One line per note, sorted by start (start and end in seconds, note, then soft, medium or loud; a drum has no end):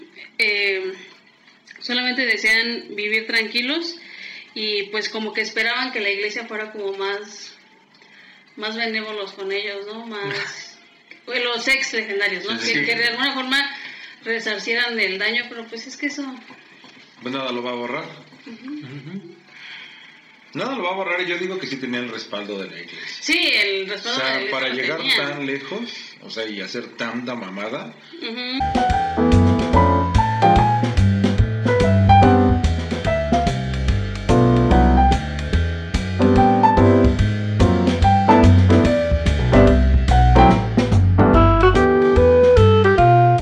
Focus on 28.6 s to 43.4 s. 28.60 28.73 D2 medium
28.60 28.76 G5 medium
28.74 28.90 F#5 medium
28.74 muted upright bass stroke soft
28.74 snare medium
28.74 ride medium
28.89 29.30 E2 medium
28.89 29.18 G5 medium
28.89 kick soft
28.89 ride medium
29.17 29.70 E3 medium
29.17 29.70 A3 medium
29.17 29.70 B3 medium
29.17 29.70 E4 medium
29.31 29.57 F#2 medium
29.31 kick soft
29.31 hi-hat pedal medium
29.31 ride medium
29.46 snare soft
29.57 muted upright bass stroke soft
29.57 snare soft
29.57 ride soft
29.73 30.13 F2 medium
29.73 29.97 F3 medium
29.73 29.97 A3 medium
29.73 29.98 C#4 medium
29.73 29.98 D4 medium
29.73 30.13 B5 medium
29.73 kick soft
29.73 ride medium
30.14 30.55 A2 medium
30.14 30.43 A5 medium
30.14 kick soft
30.14 hi-hat pedal medium
30.14 ride medium
30.42 30.55 F3 medium
30.42 30.55 G#3 medium
30.42 30.55 D4 medium
30.42 30.55 F4 medium
30.42 30.56 G5 loud
30.42 ride medium
30.56 30.96 A#2 medium
30.56 30.74 G#5 medium
30.56 kick soft
30.56 ride medium
30.83 snare soft
30.97 31.38 G2 medium
30.97 kick soft
30.97 hi-hat pedal medium
30.97 ride medium
31.24 snare medium
31.24 ride soft
31.38 31.79 A2 medium
31.38 kick soft
31.38 ride medium
31.65 31.81 B4 medium
31.65 snare soft
31.80 32.21 G2 medium
31.80 32.08 E5 medium
31.80 kick soft
31.80 hi-hat pedal medium
31.80 ride medium
32.08 32.22 G5 loud
32.08 kick soft
32.21 32.62 F#2 medium
32.21 32.46 G3 medium
32.21 32.46 B3 medium
32.21 32.46 C4 medium
32.21 32.46 D4 medium
32.21 32.87 F#5 medium
32.21 kick soft
32.21 ride medium
32.49 kick medium
32.64 33.04 E2 medium
32.64 kick soft
32.64 hi-hat pedal medium
32.64 ride medium
32.78 snare soft
32.91 snare soft
32.91 ride soft
33.05 33.45 D2 medium
33.05 33.32 E5 medium
33.05 kick soft
33.05 ride medium
33.32 33.46 F5 medium
33.32 snare medium
33.46 33.87 C2 medium
33.46 kick soft
33.46 hi-hat pedal medium
33.46 ride medium
33.73 ride soft
33.88 34.28 G1 medium
33.88 kick soft
33.88 ride medium
34.15 ride soft
34.29 34.69 B1 medium
34.29 34.70 A3 medium
34.29 34.68 B3 medium
34.29 34.69 D4 medium
34.29 34.71 F4 medium
34.29 kick soft
34.29 hi-hat pedal medium
34.29 ride medium
34.56 ride soft
34.70 35.10 C2 medium
34.70 34.94 F#3 medium
34.70 34.94 B3 medium
34.70 34.95 D4 medium
34.70 34.95 E4 medium
34.70 34.97 F#5 medium
34.70 kick soft
34.70 ride medium
34.97 35.11 G5 medium
35.11 35.52 D2 medium
35.11 kick soft
35.11 hi-hat pedal medium
35.11 ride medium
35.39 ride medium
35.53 35.93 E2 medium
35.53 kick soft
35.53 ride medium
35.94 36.34 F#2 medium
35.94 kick soft
35.94 hi-hat pedal medium
35.94 ride medium
36.19 36.73 G3 medium
36.19 36.73 B3 medium
36.19 36.74 C4 medium
36.19 36.74 D4 medium
36.19 ride soft
36.36 36.76 A2 medium
36.36 36.63 G5 medium
36.36 kick soft
36.36 ride medium
36.63 36.77 A5 loud
36.76 37.17 G2 medium
36.76 37.01 G3 medium
36.76 37.01 B3 medium
36.76 37.01 C4 medium
36.76 37.01 E4 medium
36.76 kick soft
36.76 hi-hat pedal medium
36.76 ride medium
37.04 kick medium
37.04 ride medium
37.19 37.59 G#2 medium
37.19 kick soft
37.19 ride medium
37.59 38.00 F2 medium
37.59 37.84 F#3 medium
37.59 37.84 A#3 medium
37.59 37.84 C4 medium
37.59 37.84 F4 medium
37.59 kick soft
37.59 hi-hat pedal medium
37.59 ride medium
37.87 snare medium
37.87 ride soft
38.02 38.42 G2 medium
38.02 38.29 G5 medium
38.02 kick soft
38.02 ride medium
38.28 38.41 A3 medium
38.28 38.41 B3 medium
38.28 38.41 D4 medium
38.28 38.41 E4 medium
38.28 38.37 A5 loud
38.28 snare soft
38.43 38.83 F#2 loud
38.43 kick soft
38.43 hi-hat pedal medium
38.43 ride medium
38.57 snare soft
38.69 38.82 A3 medium
38.69 38.82 B3 medium
38.69 38.83 D4 medium
38.69 38.83 E4 medium
38.69 snare medium
38.69 ride medium
38.84 39.24 E2 medium
38.84 39.49 D5 medium
38.84 kick soft
38.84 ride medium
39.11 kick medium
39.26 39.38 D2 medium
39.26 kick soft
39.26 hi-hat pedal medium
39.26 ride medium
39.38 39.52 B1 medium
39.52 39.66 G1 medium
39.52 39.65 G3 medium
39.52 39.65 B3 medium
39.52 39.66 C4 medium
39.52 39.66 D4 medium
39.52 40.05 E5 medium
39.52 snare soft
39.52 ride medium
39.67 40.07 C2 medium
39.67 kick soft
39.67 ride medium
39.94 kick medium
40.08 40.48 B1 medium
40.08 40.36 F#5 medium
40.08 kick soft
40.08 hi-hat pedal medium
40.08 ride medium
40.35 40.48 F#3 medium
40.35 40.48 A3 medium
40.35 40.48 C4 medium
40.35 40.49 E4 medium
40.35 40.46 G5 loud
40.35 ride medium
40.49 40.89 A1 medium
40.49 snare medium
40.77 snare medium
40.92 41.31 F#1 medium
40.92 floor tom medium
40.92 hi-hat pedal medium
41.18 41.31 G2 medium
41.18 41.31 E3 medium
41.18 41.31 A3 medium
41.18 41.31 B3 medium
41.18 41.31 D4 medium
41.18 floor tom loud
41.33 41.73 G1 medium
41.33 41.59 E4 medium
41.33 kick medium
41.33 crash medium
41.60 41.69 F#4 medium
41.60 ride soft
41.73 42.14 D2 medium
41.73 42.36 E3 medium
41.73 42.36 A3 medium
41.73 42.37 B3 medium
41.73 42.37 D4 medium
41.73 42.37 G4 medium
41.73 42.18 G4 medium
41.73 kick soft
41.73 hi-hat pedal medium
41.73 ride medium
42.02 ride soft
42.16 42.55 E2 medium
42.16 42.58 B4 medium
42.16 kick soft
42.16 ride medium
42.43 snare soft
42.57 42.97 G2 medium
42.57 42.83 A4 medium
42.57 kick soft
42.57 hi-hat pedal medium
42.57 ride medium
42.84 42.97 G4 medium
42.84 ride soft
42.98 43.38 B2 medium
42.98 43.41 F4 medium
42.98 kick soft
42.98 ride soft
43.38 43.42 A2 medium
43.38 hi-hat pedal medium
43.38 ride medium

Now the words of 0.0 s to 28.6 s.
eh, solamente desean vivir tranquilos y pues como que esperaban que la iglesia fuera como más, más benévolos con ellos, ¿no? Más... los ex legendarios, ¿no? Sí, sí, que, sí. que de alguna forma resarcieran del daño, pero pues es que eso... Pues nada lo va a borrar. Nada lo va a borrar y yo digo que sí tenía el respaldo de la iglesia. Sí, el O respaldo de la sea, iglesia para llegar tenía. tan lejos, o sea, y hacer tanta mamada,